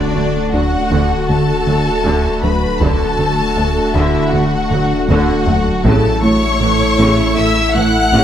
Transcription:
Already playing: D1 D3 A3 D4 F#4 A4 D5
0.14 D2 D3 A3
0.52 D2 F#3 D4 F#4 F#5
0.91 D2 D3
1.29 D2 D3 A3 A4 A5
1.67 D2 D3 F#3 A3
2.05 D2 D3
2.43 D2 F#3 A3 B4 B5
2.80 D1 D2 D3 A3 D4 F#4 A4 A5, taiko
3.18 D2 D3 A3
3.57 D2 F#3 D4
3.95 D2 D3 E4 E5
4.33 D2 D3 A3 F#4 F#5
4.71 D2 D3 F#3 A3, taiko low-mid
5.09 D2 D3 F#4 F#5, taiko low-mid
5.47 D2 F#3 A3, taiko low
5.83 A1 A2 C#3 A3 E4 A4 A5, taiko
6.22 A1 A2 A3 E4 C#5 C#6
6.60 A1 A2 E3 A4
6.99 A1 A2 C#3 A3
7.37 A1 A2 A3 E4 E5 E6
7.74 A1 A2 E3 A3 E4 F#5 F#6
8.13 A1 A2 C#3 A3

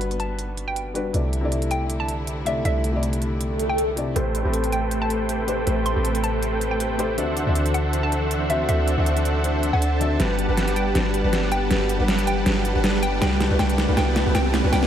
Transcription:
Already playing: G1 G3 B3 D4 F#4 B4
0.01 closed hi-hat
0.11 closed hi-hat
0.20 A5, closed hi-hat
0.39 closed hi-hat
0.57 closed hi-hat
0.68 G5
0.76 closed hi-hat
0.94 G3 D4 F#4 B4, closed hi-hat
1.13 C2 C3 D3 A3 E4 D5, closed hi-hat
1.33 closed hi-hat
1.41 C3 A3 E4 D5
1.52 closed hi-hat
1.62 closed hi-hat
1.71 G5, closed hi-hat
1.90 closed hi-hat
2.00 A5
2.08 closed hi-hat
2.27 closed hi-hat
2.45 C3 A3 E4 D5 E5, closed hi-hat
2.64 C2 C3 A3 E4 D5 E5, closed hi-hat
2.84 closed hi-hat
2.92 C3 A3 E4 D5
3.03 closed hi-hat
3.13 closed hi-hat
3.22 closed hi-hat
3.41 closed hi-hat, swell
3.60 closed hi-hat
3.69 G5
3.78 closed hi-hat
3.96 C3 A3 E4 D5, closed hi-hat
4.15 A1 C3 A3 G4 A4 B4 C5 G5, closed hi-hat
4.35 closed hi-hat
4.43 A1 A3 C4 G4 A4 B4 C5 G5 B5
4.54 closed hi-hat
4.64 closed hi-hat
4.72 G5, closed hi-hat
4.91 closed hi-hat
5.02 A5
5.10 closed hi-hat
5.29 closed hi-hat
5.47 A3 G4 B4 C5, closed hi-hat
5.66 A1 A3 G4 A4 B4 C5 G5, closed hi-hat
5.86 C6, closed hi-hat
5.94 A1 A3 G4 A4 B4 C5 G5 B5
5.98 C4
6.05 closed hi-hat
6.15 closed hi-hat
6.24 A5, closed hi-hat
6.43 closed hi-hat
6.61 closed hi-hat
6.71 G5
6.80 closed hi-hat
6.98 A3 G4 B4 C5, closed hi-hat
7.17 D2 D3 E3 C4 D4 F#4 A4 C5 E5 F#5, closed hi-hat
7.37 closed hi-hat
7.45 D2 D3 C4 D4 F#4 A4 C5 E5 F#5
7.55 closed hi-hat
7.66 closed hi-hat
7.74 F#5, closed hi-hat
7.93 closed hi-hat
8.03 A5
8.12 closed hi-hat
8.31 closed hi-hat
8.49 D3 C4 F#4 E5, closed hi-hat
8.68 D2 D3 C4 D4 F#4 A4 C5 E5 F#5, closed hi-hat
8.88 closed hi-hat
8.96 D2 D3 C4 D4 F#4 A4 C5 E5 F#5
9.00 E5
9.06 closed hi-hat
9.17 closed hi-hat
9.25 closed hi-hat
9.44 closed hi-hat
9.63 closed hi-hat
9.73 D2 D4 A4 C5 E5 F#5 A5
9.82 closed hi-hat
10.00 D3 C4 F#4 E5, closed hi-hat
10.19 G1 G3 B3 D4 F#4 G4 B4 F#5 A5, snare, closed hi-hat, riser
10.39 closed hi-hat
10.46 G1 G3 D4 G4 B4 F#5 A5
10.50 B4
10.57 snare, closed hi-hat
10.68 closed hi-hat
10.76 G5, closed hi-hat
10.94 G1 G3 D4 F#4 G4 B4 F#5 A5, snare, closed hi-hat
11.14 closed hi-hat
11.22 G1 G3 D4 G4 B4 F#5 A5
11.26 B4
11.33 snare, closed hi-hat
11.52 G5, closed hi-hat
11.69 G1 G3 D4 F#4 G4 B4 F#5 A5, snare, closed hi-hat
11.89 closed hi-hat
11.97 G1 G3 D4 G4 B4 F#5 A5
12.08 snare, closed hi-hat
12.18 closed hi-hat
12.27 G5, closed hi-hat
12.45 G1 G3 D4 F#4 G4 B4 F#5 A5, snare, closed hi-hat
12.65 closed hi-hat
12.73 G1 G3 D4 G4 B4 F#5 A5
12.84 snare, closed hi-hat
13.02 G5, closed hi-hat
13.21 C2 D3 G3 A3 D4 E4 F#4 G4 B4 F#5 G5 A5, snare, closed hi-hat
13.40 snare, closed hi-hat
13.48 C2 G3 D4 F#4 G4 B4 F#5 A5
13.53 B4
13.58 C2 G3 D4 G4 B4 F#5 G5 A5, snare, closed hi-hat
13.70 closed hi-hat
13.78 snare, closed hi-hat
13.86 C2 G3 D4 F#4 G4 B4 F#5 A5
13.90 B4
13.96 C2 G3 D4 F#4 G4 B4 F#5 G5 A5, snare, closed hi-hat
14.16 snare, closed hi-hat
14.24 C2 G3 D4 F#4 G4 B4 F#5 A5
14.34 C2 G3 D4 F#4 G4 B4 F#5 G5 A5, snare, closed hi-hat
14.54 snare, closed hi-hat
14.62 C2 G3 D4 F#4 G4 B4 F#5 A5
14.72 C2 G3 D4 F#4 G4 B4 F#5 G5 A5, snare, closed hi-hat
14.83 snare

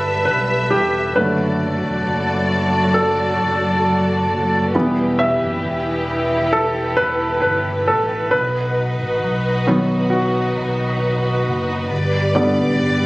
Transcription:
Already playing: G1 G3 G4 A4 B4 D5 E5
0.25 B1 B4
0.70 E1 G4
1.16 F#1 D3 F#3 A3 F#4 A4 B4 D5
1.84 E1
2.06 F#1
2.94 A4
3.41 F#1
4.30 F#1
4.74 E1 E3 G3 B3 E4 G4 B4
5.19 E5
5.42 F#1
5.64 E1
6.53 A4
6.97 E1 B4
7.42 G1 B4
7.88 A1 A4
8.31 B1 D#4 F#4 B4
9.00 A1
9.22 B1
9.67 D#3 F#3 B3
10.10 F#4
10.57 B1
11.46 F#1
11.90 G1 G3 G4 D5
12.35 D3 G3 B3 D5
12.58 A1
12.80 G1

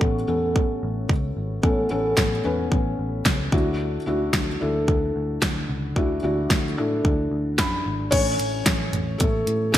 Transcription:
Already playing: A2 B3 C#4 A4
0.01 A1, kick
0.27 E2 B3 C#4 A4
0.56 A1, kick
0.83 A1
1.09 C#2, kick
1.37 G#1
1.63 A1 A2 B3 C#4 A4, kick
1.90 A1 B3 C#4 A4
2.17 A1, kick, snare
2.44 E2 B3 C#4 B4
2.72 A1, kick
2.99 A1
3.25 C#2, kick, snare
3.52 D2 D3 D4 E4 F#4, kick
4.06 D2 D4 E4 F#4
4.33 D2, kick, snare
4.60 D2 D4 E4 A4
4.88 D2, kick
5.16 D2
5.42 D2, kick, snare
5.69 C#2 D3
5.96 D2 D4 E4 F#4, kick
6.23 D2 D4 E4 F#4
6.50 D2, kick, snare
6.77 A2 D4 E4 A4
7.05 D2, kick
7.31 D2
7.58 F#2 B5, kick, snare
7.86 G#1
8.11 A1 E3 A3 C#4 C#5, kick, closed hi-hat, crash
8.39 A1, closed hi-hat
8.66 A1, kick, snare, closed hi-hat
8.93 A1, closed hi-hat, floor tom
9.18 A1 A3 A4, kick, closed hi-hat
9.47 A2, closed hi-hat
9.72 A1 G#4, kick

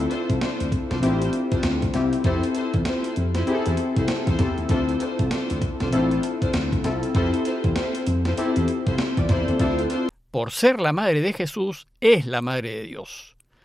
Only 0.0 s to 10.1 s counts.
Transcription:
Already playing: C4 E4 F4 A4
0.10 D4 F4 A4 C5, closed hi-hat
0.30 C2, kick, closed hi-hat
0.41 D4 F4 A4 C5, snare, closed hi-hat
0.60 D2, closed hi-hat
0.72 kick, closed hi-hat
0.90 C2 D4 F4 A4 C5, snare, closed hi-hat
1.02 A1 C4 D4 E4 F4 G4 A4 C5, closed hi-hat
1.22 closed hi-hat
1.33 closed hi-hat
1.51 D4 F4 A4 C5, kick, closed hi-hat
1.63 D2, snare, closed hi-hat
1.82 kick, closed hi-hat
1.94 C2 C4 E4 F4 G4, snare, closed hi-hat
2.13 closed hi-hat
2.24 F2 C4 E4 F4 G4 A4 C5, kick, closed hi-hat
2.43 closed hi-hat
2.55 E4 F4 A4 C5, closed hi-hat
2.74 E2, kick, closed hi-hat
2.85 E4 F4 A4 C5, snare, closed hi-hat
3.04 closed hi-hat
3.16 F2, closed hi-hat
3.35 E4 F4 A4 C5, snare, closed hi-hat
3.47 C4 E4 F4 G4 G#4 A4 C5, muted slap bass stroke, closed hi-hat
3.55 A4
3.66 E2, closed hi-hat
3.77 closed hi-hat
3.96 C2 E4 F4 A4 C5, kick, closed hi-hat
4.08 snare, closed hi-hat
4.27 E2 E4 F4 A4 C5, kick, closed hi-hat
4.39 E2 C4 E4 G4 A4, kick, snare, closed hi-hat
4.58 D#2, closed hi-hat
4.69 D2 C4 D4 E4 F4 A4 C5, kick, closed hi-hat
4.89 closed hi-hat
5.00 D4 F4 A4 C5, closed hi-hat
5.19 C2, kick, closed hi-hat
5.31 D4 F4 A4 C5, snare, closed hi-hat
5.50 D2, closed hi-hat
5.62 kick, closed hi-hat
5.80 C2 D4 F4 A4 C5, snare, closed hi-hat
5.92 A1 C4 D4 E4 F4 A4 C5, closed hi-hat
6.11 closed hi-hat
6.23 closed hi-hat
6.42 D4 F4 A4 C5, kick, closed hi-hat
6.53 D2, snare, closed hi-hat
6.72 kick, closed hi-hat
6.84 C2 C4 E4 F4 A4, snare, closed hi-hat
7.03 closed hi-hat
7.15 F2 C4 E4 F4 G4 A4 C5, kick, closed hi-hat
7.34 closed hi-hat
7.45 E4 F4 A4 C5, closed hi-hat
7.64 E2, kick, closed hi-hat
7.75 E4 F4 A4 C5, snare, closed hi-hat
7.95 closed hi-hat
8.07 F2, closed hi-hat
8.25 E4 F4 A4 C5, snare, closed hi-hat
8.37 C4 E4 F4 G4 A4 C5, muted slap bass stroke, closed hi-hat
8.56 E2, closed hi-hat
8.68 closed hi-hat
8.87 C2 E4 F4 A4 C5, kick, closed hi-hat
8.98 snare, closed hi-hat
9.17 E2 F4 D5, kick, closed hi-hat
9.29 E2 E4 F4 A4 C5, kick, snare, closed hi-hat
9.48 D#2 C4 A4, closed hi-hat
9.59 D2 C4 D4 E4 F4 A4 C5, kick, closed hi-hat
9.79 closed hi-hat
9.90 D4 F4 A4 C5, closed hi-hat

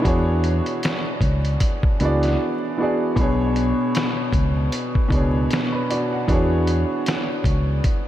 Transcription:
0.01 E3 B3 D4 F#4
0.05 E2 G#4 C#5, kick, closed hi-hat
0.44 closed hi-hat
0.66 closed hi-hat
0.83 finger snap, snare, closed hi-hat
1.21 C#2, kick, closed hi-hat
1.45 closed hi-hat
1.60 kick, closed hi-hat
1.83 kick
1.99 C#2 E3 B3 D4 F#4, closed hi-hat
2.03 G#4 D5
2.23 snare, closed hi-hat
2.76 E3 B3 D4
2.81 F#4 G#4 D5
3.16 B1 B2 B3 D4, kick, closed hi-hat
3.20 G#4 C#5
3.56 closed hi-hat
3.95 finger snap, snare, closed hi-hat
4.33 C#2, kick, closed hi-hat
4.72 closed hi-hat
4.95 kick
5.08 C#2 B2 B3 D4, kick, closed hi-hat
5.13 G#4 C#5
5.51 finger snap, snare, closed hi-hat
5.72 D4 B4
5.90 F#4 D5, closed hi-hat
6.12 F#5
6.26 E2 E3 B3 D4 F#4, kick, closed hi-hat
6.31 G#4 C#5
6.67 closed hi-hat
7.06 finger snap, snare, closed hi-hat
7.44 C#2, kick, closed hi-hat
7.84 kick, closed hi-hat

